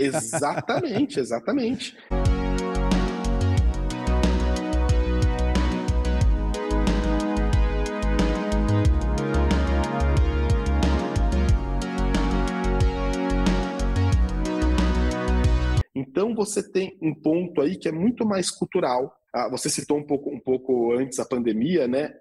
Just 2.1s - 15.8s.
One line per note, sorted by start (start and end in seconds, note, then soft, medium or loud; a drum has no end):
2.10 2.23 F#1 medium
2.10 2.21 F#3 medium
2.10 3.55 F#3 medium
2.10 3.55 A#3 medium
2.10 2.21 C#4 medium
2.10 3.55 C#4 loud
2.10 2.21 F#4 medium
2.10 2.22 A#4 medium
2.25 2.39 F#1 loud
2.25 2.87 F#3 medium
2.25 2.87 C#4 medium
2.25 2.87 F#4 medium
2.25 2.87 A#4 loud
2.25 kick loud
2.25 closed hi-hat medium
2.42 2.56 F#1 medium
2.58 closed hi-hat medium
2.75 2.89 F#1 medium
2.75 closed hi-hat medium
2.91 3.05 F#1 loud
2.91 3.09 F#3 medium
2.91 3.09 C#4 medium
2.91 3.09 F#4 medium
2.91 3.09 A#4 loud
2.91 snare loud
2.91 closed hi-hat medium
3.08 closed hi-hat soft
3.24 3.38 F#1 loud
3.24 closed hi-hat medium
3.41 3.54 F#2 medium
3.41 3.55 C#4 medium
3.41 3.55 F#4 medium
3.41 3.55 A#4 loud
3.41 closed hi-hat medium
3.57 3.71 B1 loud
3.57 6.18 F#3 medium
3.57 8.81 B3 medium
3.57 11.44 D#4 loud
3.57 kick loud
3.57 closed hi-hat medium
3.74 3.87 F#1 medium
3.74 closed hi-hat soft
3.90 4.36 B2 medium
3.90 4.36 D#4 medium
3.90 4.36 F#4 medium
3.90 4.36 B4 medium
3.90 closed hi-hat medium
4.07 4.20 B1 medium
4.07 snare soft
4.07 closed hi-hat medium
4.23 4.37 B1 loud
4.23 snare loud
4.23 closed hi-hat medium
4.40 4.53 B1 medium
4.40 4.85 B2 medium
4.40 4.85 D#4 medium
4.40 4.85 F#4 medium
4.40 4.85 B4 medium
4.40 closed hi-hat soft
4.56 closed hi-hat medium
4.73 4.86 B1 medium
4.73 closed hi-hat medium
4.89 5.03 B1 loud
4.89 5.51 B2 loud
4.89 5.51 D#4 medium
4.89 5.51 F#4 medium
4.89 5.51 B4 loud
4.89 kick loud
4.89 closed hi-hat medium
5.06 5.19 B1 medium
5.22 kick loud
5.22 closed hi-hat medium
5.39 5.52 B1 medium
5.39 closed hi-hat medium
5.55 5.69 B1 loud
5.55 5.73 B2 medium
5.55 5.73 D#4 medium
5.55 5.73 F#4 medium
5.55 5.73 B4 loud
5.55 snare loud
5.55 closed hi-hat medium
5.72 closed hi-hat soft
5.88 6.02 B1 loud
5.88 kick medium
5.88 closed hi-hat medium
6.05 6.18 B1 medium
6.05 6.19 G#3 medium
6.05 6.19 D#4 medium
6.05 6.19 F#4 medium
6.05 6.19 B4 loud
6.05 closed hi-hat medium
6.21 6.35 G#1 loud
6.21 11.45 G#3 medium
6.21 kick loud
6.21 closed hi-hat medium
6.38 6.51 G#1 medium
6.54 7.00 G#3 medium
6.54 7.00 D#4 medium
6.54 7.00 G#4 medium
6.54 7.00 B4 medium
6.54 closed hi-hat medium
6.71 6.84 G#1 medium
6.71 closed hi-hat medium
6.87 7.01 G#1 loud
6.87 snare loud
6.87 closed hi-hat medium
7.03 7.17 G#1 medium
7.03 7.49 G#3 medium
7.03 7.49 D#4 medium
7.03 7.49 G#4 medium
7.03 7.49 B4 medium
7.03 closed hi-hat soft
7.20 closed hi-hat medium
7.36 7.50 G#1 medium
7.36 closed hi-hat medium
7.53 7.67 G#1 loud
7.53 8.15 G#3 loud
7.53 8.15 D#4 medium
7.53 8.15 G#4 medium
7.53 8.15 B4 loud
7.53 kick loud
7.53 closed hi-hat medium
7.69 7.83 G#1 medium
7.86 closed hi-hat medium
8.02 8.16 G#1 medium
8.02 closed hi-hat medium
8.19 8.32 G#1 loud
8.19 8.36 G#3 medium
8.19 8.36 D#4 medium
8.19 8.36 G#4 medium
8.19 8.36 B4 loud
8.19 snare loud
8.19 closed hi-hat medium
8.35 closed hi-hat soft
8.52 8.65 G#1 loud
8.52 closed hi-hat medium
8.68 8.82 G#2 medium
8.68 8.83 D#4 medium
8.68 8.83 G#4 medium
8.68 8.83 B4 loud
8.68 closed hi-hat medium
8.85 8.98 C#2 loud
8.85 11.46 C#3 medium
8.85 14.08 A#3 medium
8.85 11.46 F4 medium
8.85 kick loud
8.85 closed hi-hat medium
9.01 9.15 A#1 medium
9.01 closed hi-hat soft
9.18 9.63 C#3 medium
9.18 9.63 C#4 medium
9.18 9.63 F4 medium
9.18 9.63 A#4 medium
9.18 closed hi-hat medium
9.34 9.48 C#2 medium
9.34 snare soft
9.34 closed hi-hat medium
9.51 9.64 C#2 loud
9.51 snare loud
9.51 closed hi-hat medium
9.67 9.81 C#2 medium
9.67 10.13 C#3 medium
9.67 10.13 C#4 medium
9.67 10.13 F4 medium
9.67 10.13 A#4 medium
9.67 closed hi-hat soft
9.84 closed hi-hat medium
10.00 10.14 C#2 medium
10.00 closed hi-hat medium
10.17 10.30 C#2 loud
10.17 10.79 C#3 medium
10.17 10.79 C#4 medium
10.17 10.79 F4 medium
10.17 10.79 A#4 loud
10.17 kick loud
10.17 closed hi-hat medium
10.33 10.47 C#2 medium
10.50 kick loud
10.50 closed hi-hat medium
10.66 10.80 C#2 medium
10.66 closed hi-hat medium
10.82 10.96 C#2 loud
10.82 11.00 C#3 medium
10.82 11.00 C#4 medium
10.82 11.00 F4 medium
10.82 11.00 A#4 loud
10.82 snare loud
10.82 closed hi-hat medium
10.99 closed hi-hat soft
11.16 11.29 G#1 loud
11.16 kick medium
11.16 closed hi-hat medium
11.32 11.46 C#2 medium
11.32 11.47 F#3 medium
11.32 11.47 C#4 medium
11.32 11.47 F4 medium
11.32 11.47 A#4 loud
11.32 closed hi-hat medium
11.48 11.62 F#1 loud
11.48 14.10 F#3 medium
11.48 14.10 C#4 loud
11.48 kick loud
11.48 closed hi-hat medium
11.65 11.79 F#1 medium
11.82 12.27 F#3 medium
11.82 12.27 C#4 medium
11.82 12.27 F#4 medium
11.82 12.27 A#4 medium
11.82 closed hi-hat medium
11.98 12.12 F#1 medium
11.98 closed hi-hat medium
12.14 12.28 F#1 loud
12.14 snare loud
12.14 closed hi-hat medium
12.31 12.45 F#1 medium
12.31 12.76 F#3 medium
12.31 12.77 C#4 medium
12.31 12.76 F#4 medium
12.31 12.76 A#4 medium
12.31 closed hi-hat soft
12.48 closed hi-hat medium
12.64 12.78 F#1 medium
12.64 closed hi-hat medium
12.80 12.94 F#1 loud
12.80 13.42 F#3 loud
12.80 13.42 C#4 medium
12.80 13.42 F#4 medium
12.80 13.42 A#4 loud
12.80 kick loud
12.80 closed hi-hat medium
12.97 13.11 F#1 medium
13.13 closed hi-hat medium
13.30 13.44 F#1 medium
13.30 closed hi-hat medium
13.46 13.60 F#1 loud
13.46 13.64 F#3 medium
13.46 13.64 C#4 medium
13.46 13.64 F#4 medium
13.46 13.64 A#4 loud
13.46 snare loud
13.46 closed hi-hat medium
13.63 closed hi-hat soft
13.79 13.93 F#1 loud
13.79 closed hi-hat medium
13.96 14.09 F#2 medium
13.96 14.10 C#4 medium
13.96 14.10 F#4 medium
13.96 14.10 A#4 loud
13.96 closed hi-hat medium
14.12 14.26 B1 loud
14.12 15.81 F#3 medium
14.12 15.81 B3 medium
14.12 15.81 D#4 medium
14.12 kick loud
14.12 closed hi-hat medium
14.29 14.42 F#1 medium
14.29 closed hi-hat soft
14.45 14.91 B2 medium
14.45 14.91 D#4 medium
14.45 14.91 F#4 medium
14.45 14.91 B4 medium
14.45 closed hi-hat medium
14.62 14.75 B1 medium
14.62 snare soft
14.62 closed hi-hat medium
14.78 14.92 B1 loud
14.78 snare loud
14.78 closed hi-hat medium
14.95 15.08 B1 medium
14.95 15.40 B2 medium
14.95 15.40 D#4 medium
14.95 15.40 F#4 medium
14.95 15.40 B4 medium
14.95 closed hi-hat soft
15.11 closed hi-hat medium
15.28 15.41 B1 medium
15.28 closed hi-hat soft
15.44 15.58 B1 loud
15.44 15.81 B2 medium
15.44 15.81 D#4 medium
15.44 15.81 F#4 medium
15.44 15.81 B4 loud
15.44 kick loud
15.44 closed hi-hat medium
15.60 15.74 B1 medium
15.77 kick loud
15.77 closed hi-hat medium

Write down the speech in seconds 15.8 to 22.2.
Então você tem um ponto aí que é muito mais cultural. Ah, você citou um pouco, um pouco antes a pandemia, né?